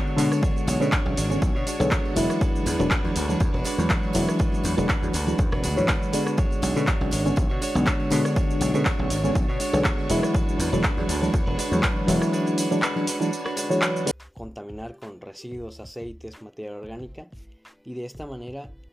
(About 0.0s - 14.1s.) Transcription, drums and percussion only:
0.07 tambourine
0.18 open hi-hat, tambourine, shaker
0.32 cross-stick, tambourine, shaker
0.43 kick, tambourine, shaker
0.56 tambourine, shaker
0.67 open hi-hat, tambourine, shaker
0.82 tambourine, shaker
0.92 kick, clap, tambourine, shaker
1.06 tambourine
1.17 open hi-hat, tambourine, shaker
1.30 tambourine, shaker
1.42 kick, tambourine, shaker
1.56 tambourine
1.67 open hi-hat, tambourine, shaker
1.80 tambourine, shaker
1.91 kick, clap, tambourine, shaker
2.05 tambourine
2.16 open hi-hat, tambourine, shaker
2.30 cross-stick, tambourine, shaker
2.41 kick, tambourine, shaker
2.55 tambourine, shaker
2.66 open hi-hat, tambourine, shaker
2.79 tambourine, shaker
2.91 kick, clap, tambourine, shaker
3.04 tambourine
3.16 open hi-hat, tambourine, shaker
3.29 tambourine, shaker
3.40 kick, tambourine, shaker
3.54 tambourine
3.64 open hi-hat, tambourine, shaker
3.78 tambourine, shaker
3.89 kick, clap, tambourine, shaker
4.03 tambourine
4.13 open hi-hat, tambourine, shaker
4.27 cross-stick, tambourine, shaker
4.39 kick, tambourine, shaker
4.52 tambourine, shaker
4.63 open hi-hat, tambourine, shaker
4.78 tambourine, shaker
4.89 kick, clap, tambourine, shaker
5.03 tambourine, shaker
5.13 open hi-hat, tambourine, shaker
5.27 tambourine, shaker
5.38 kick, tambourine, shaker
5.52 cross-stick, tambourine
5.64 open hi-hat, tambourine, shaker
5.77 tambourine, shaker
5.88 kick, clap, tambourine, shaker
6.02 tambourine, shaker
6.13 open hi-hat, tambourine, shaker
6.26 cross-stick, tambourine, shaker
6.37 kick, tambourine, shaker
6.50 tambourine, shaker
6.62 open hi-hat, tambourine, shaker
6.75 tambourine, shaker
6.87 kick, clap, tambourine, shaker
7.01 tambourine
7.11 open hi-hat, tambourine, shaker
7.25 tambourine, shaker
7.36 kick, tambourine, shaker
7.50 tambourine
7.62 open hi-hat, tambourine, shaker
7.76 shaker
7.86 kick, clap, tambourine, shaker
7.99 tambourine
8.10 open hi-hat, tambourine, shaker
8.25 cross-stick, tambourine, shaker
8.36 kick, tambourine, shaker
8.50 tambourine, shaker
8.61 open hi-hat, tambourine, shaker
8.74 tambourine, shaker
8.85 kick, clap, tambourine, shaker
8.98 tambourine
9.10 open hi-hat, tambourine, shaker
9.24 tambourine, shaker
9.35 kick, tambourine, shaker
9.49 tambourine
9.60 open hi-hat, tambourine, shaker
9.74 tambourine, shaker
9.84 kick, clap, tambourine, shaker
9.98 tambourine
10.10 open hi-hat, tambourine, shaker
10.23 cross-stick, tambourine, shaker
10.35 kick, tambourine, shaker
10.48 tambourine, shaker
10.60 open hi-hat, tambourine, shaker
10.73 tambourine, shaker
10.84 kick, clap, tambourine, shaker
10.98 tambourine
11.09 open hi-hat, tambourine, shaker
11.23 tambourine, shaker
11.34 kick, tambourine, shaker
11.48 tambourine
11.59 open hi-hat, tambourine, shaker
11.72 tambourine, shaker
11.83 kick, clap, tambourine, shaker
11.96 tambourine
12.08 open hi-hat, tambourine, shaker
12.22 cross-stick, tambourine, shaker
12.33 tambourine, shaker
12.46 tambourine, shaker
12.58 open hi-hat, tambourine, shaker
12.72 tambourine, shaker
12.82 clap, tambourine, shaker
12.97 tambourine
13.07 open hi-hat, tambourine, shaker
13.22 tambourine, shaker
13.33 tambourine, shaker
13.46 cross-stick, tambourine
13.57 open hi-hat, tambourine, shaker
13.71 tambourine, shaker
13.82 clap, tambourine, shaker
13.96 tambourine, shaker
14.07 open hi-hat, tambourine, shaker

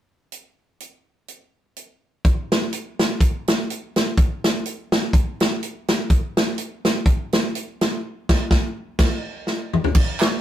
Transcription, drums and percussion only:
0.32 closed hi-hat
0.80 closed hi-hat
1.28 closed hi-hat
1.76 closed hi-hat
2.25 kick, closed hi-hat
2.52 snare, closed hi-hat
2.73 closed hi-hat
2.99 snare, closed hi-hat
3.20 kick, closed hi-hat
3.48 snare, closed hi-hat
3.70 closed hi-hat
3.96 snare, closed hi-hat
4.17 kick, closed hi-hat
4.44 snare, closed hi-hat
4.66 closed hi-hat
4.92 snare, closed hi-hat
5.13 kick, closed hi-hat
5.40 snare, closed hi-hat
5.63 closed hi-hat
5.88 snare, closed hi-hat
6.10 kick, closed hi-hat
6.37 snare, closed hi-hat
6.58 closed hi-hat
6.85 snare, closed hi-hat
7.06 kick, closed hi-hat
7.33 snare, closed hi-hat
7.55 closed hi-hat
7.81 snare, closed hi-hat
8.29 kick, snare, crash
8.51 kick, snare
8.99 kick, snare, crash
9.47 snare
9.73 mid tom
9.84 floor tom
9.95 kick, crash
10.20 snare, clap, closed hi-hat

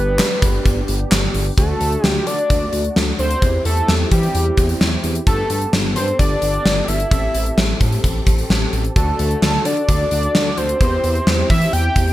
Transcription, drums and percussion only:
0.19 snare, clap, closed hi-hat
0.42 kick, closed hi-hat
0.65 kick, closed hi-hat
0.88 closed hi-hat
1.12 snare, clap, closed hi-hat
1.34 open hi-hat
1.58 kick, closed hi-hat
1.81 closed hi-hat
1.92 closed hi-hat
2.04 snare
2.27 closed hi-hat
2.38 closed hi-hat
2.50 kick, closed hi-hat
2.73 closed hi-hat
2.84 closed hi-hat
2.96 snare
3.19 closed hi-hat
3.31 closed hi-hat
3.42 kick, closed hi-hat
3.65 closed hi-hat
3.77 closed hi-hat
3.88 snare
4.11 kick, closed hi-hat
4.23 closed hi-hat
4.35 closed hi-hat
4.57 kick, closed hi-hat
4.69 closed hi-hat
4.81 snare
5.04 closed hi-hat
5.15 closed hi-hat
5.27 kick, closed hi-hat
5.50 closed hi-hat
5.61 closed hi-hat
5.73 snare
5.96 closed hi-hat
6.08 closed hi-hat
6.19 kick, closed hi-hat
6.42 closed hi-hat
6.54 closed hi-hat
6.66 snare
6.88 closed hi-hat
7.00 closed hi-hat
7.11 kick, closed hi-hat
7.34 closed hi-hat
7.46 closed hi-hat
7.58 snare
7.81 kick, closed hi-hat
7.92 closed hi-hat
8.04 kick, closed hi-hat
8.27 kick, closed hi-hat
8.38 closed hi-hat
8.50 snare
8.73 closed hi-hat
8.84 closed hi-hat
8.96 kick, closed hi-hat
9.19 closed hi-hat
9.31 closed hi-hat
9.42 snare
9.65 closed hi-hat
9.77 closed hi-hat
9.89 kick, closed hi-hat
10.11 closed hi-hat
10.23 closed hi-hat
10.35 snare
10.58 closed hi-hat
10.69 closed hi-hat
10.81 kick, closed hi-hat
11.04 closed hi-hat
11.15 closed hi-hat
11.27 snare
11.50 kick, open hi-hat
11.62 closed hi-hat
11.73 closed hi-hat
11.96 kick, closed hi-hat
12.07 closed hi-hat

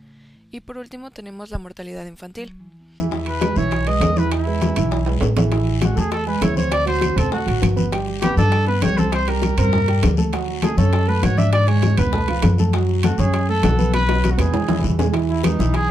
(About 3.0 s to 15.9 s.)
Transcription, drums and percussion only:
3.11 high bongo, high conga, long guiro
3.26 high bongo, high conga, high timbale
3.41 high bongo, high conga, high timbale, low timbale, short guiro
3.56 high bongo, high conga, short guiro
3.71 high bongo, high conga, high timbale, long guiro
3.87 high bongo, high conga, high timbale
4.01 high bongo, low bongo, high conga, high timbale, low timbale, short guiro
4.16 high conga, short guiro
4.31 high bongo, high conga, high timbale, long guiro
4.47 high bongo, high conga
4.61 high bongo, high conga, high timbale, low timbale, short guiro
4.76 high bongo, high timbale, short guiro
4.91 high bongo, high conga, high timbale, long guiro
5.06 high bongo, high conga, high timbale
5.21 high bongo, low bongo, high conga, low timbale, short guiro
5.37 high conga, low timbale, short guiro
5.52 high bongo, high conga, high timbale, long guiro
5.67 high bongo, high conga
5.82 high bongo, high conga, high timbale, short guiro
5.97 high conga, short guiro
6.11 high bongo, high conga, high timbale, long guiro
6.27 high bongo, high conga
6.42 high bongo, low bongo, high conga, high timbale, low timbale, short guiro
6.57 high bongo, high conga, short guiro
6.72 high bongo, high conga, high timbale, long guiro
6.87 high bongo, high conga, high timbale
7.01 high bongo, high conga, high timbale, short guiro
7.18 low conga, high timbale, short guiro
7.32 high bongo, high conga, long guiro
7.47 high bongo, high conga, high timbale
7.62 high bongo, low bongo, high conga, high timbale, short guiro
7.77 high bongo, high conga, short guiro
7.92 high bongo, high conga, high timbale, long guiro
8.07 high bongo, high conga
8.22 high bongo, high conga, high timbale, short guiro
8.37 high conga, short guiro
8.52 high bongo, high conga, high timbale, long guiro
8.67 high bongo, high conga
8.82 high bongo, low bongo, high conga, high timbale, low timbale, short guiro
8.98 high bongo, high conga, short guiro
9.12 high bongo, high conga, high timbale, long guiro
9.28 high bongo, high conga, high timbale
9.42 high bongo, high conga, high timbale, short guiro
9.58 low conga, high timbale, short guiro
9.73 high bongo, high conga, low conga, long guiro
9.88 high bongo, high conga, high timbale
10.02 high bongo, low bongo, high conga, high timbale, low timbale, short guiro
10.17 high bongo, high conga, short guiro
10.33 high bongo, high timbale, long guiro
10.48 high bongo, high conga
10.62 high bongo, high conga, high timbale, short guiro
10.78 high conga, short guiro
10.93 high bongo, high timbale, long guiro
11.08 high bongo, high conga
11.22 high bongo, low bongo, high conga, high timbale, short guiro
11.37 high bongo, high conga, short guiro
11.53 high bongo, high timbale, long guiro
11.67 high bongo, high timbale
11.82 high bongo, high conga, high timbale, short guiro
11.97 low conga, high timbale, short guiro
12.13 high bongo, high conga, low conga, long guiro
12.28 high bongo, high conga, high timbale
12.42 high bongo, low bongo, high conga, high timbale, low timbale, short guiro
12.58 high bongo, high conga, short guiro
12.73 high bongo, high conga, high timbale, long guiro
12.89 high bongo, high conga
13.03 high bongo, high conga, high timbale, short guiro
13.18 high conga, short guiro
13.33 high bongo, high conga, high timbale, long guiro
13.49 high bongo, high conga
13.63 high bongo, low bongo, high conga, high timbale, low timbale, short guiro
13.79 high bongo, high conga, short guiro
13.93 high bongo, high timbale, long guiro
14.09 high bongo, high conga, high timbale
14.24 high bongo, high conga, high timbale, short guiro
14.39 high bongo, low conga, high timbale, short guiro
14.54 low bongo, high conga, low conga, high timbale, long guiro
14.69 low bongo, high conga, high timbale
14.79 low conga
14.84 short guiro
14.89 low conga
14.99 low bongo, low conga, low timbale, short guiro
15.14 high bongo, high conga, high timbale, long guiro
15.29 high bongo, high conga
15.44 high bongo, high conga, high timbale, short guiro
15.60 high conga, short guiro
15.74 high bongo, high conga, high timbale, long guiro

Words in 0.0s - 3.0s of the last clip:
Y por último tenemos la mortalidad infantil.